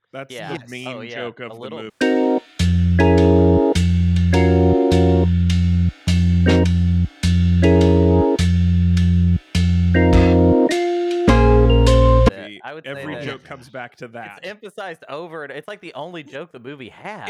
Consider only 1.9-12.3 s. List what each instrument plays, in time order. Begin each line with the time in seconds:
2.01 tonewheel organ C4 D#4 F#4 A#4, ride
2.59 tonewheel organ F2, hi-hat pedal, ride
2.99 tonewheel organ C#4 E4 G#4 A#4, ride
3.18 ride
3.75 tonewheel organ F2, hi-hat pedal, ride
4.16 ride
4.33 tonewheel organ C#4 F4 F#4 A#4, ride
4.91 tonewheel organ F2, hi-hat pedal, ride
5.50 ride
6.07 tonewheel organ F2, hi-hat pedal, ride
6.46 tonewheel organ C4 D#4 F#4 A#4, snare
6.65 ride
7.23 tonewheel organ F2, hi-hat pedal, ride
7.62 tonewheel organ C#4 E4 G#4 A#4, ride
7.81 ride
8.39 tonewheel organ F2, hi-hat pedal, ride
8.97 ride
9.55 tonewheel organ F2, hi-hat pedal, ride
9.94 tonewheel organ C4 D#4 F4 A#4
10.13 kick, crash, ride
10.69 tonewheel organ D#4 F4, hi-hat pedal, ride
11.11 ride
11.28 tonewheel organ A#1 G#4, hollow-body jazz guitar A#3 C#4 G#4 C5, ride
11.70 tonewheel organ A#4
11.86 tonewheel organ C5, hi-hat pedal, ride
12.26 ride